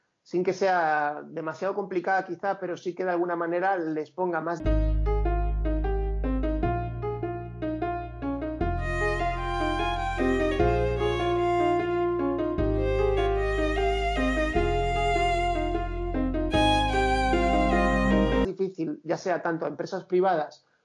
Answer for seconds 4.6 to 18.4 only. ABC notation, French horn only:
X:1
M:5/4
L:1/8
Q:1/4=151
K:Ab
V:1 name="French horn"
z8 z2 | z8 z2 | F8 G2 | A2 F8 |
G8- G z | A2 A G F4 E F | C8- C2 |]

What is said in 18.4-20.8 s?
difícil, ya sea tanto a empresas privadas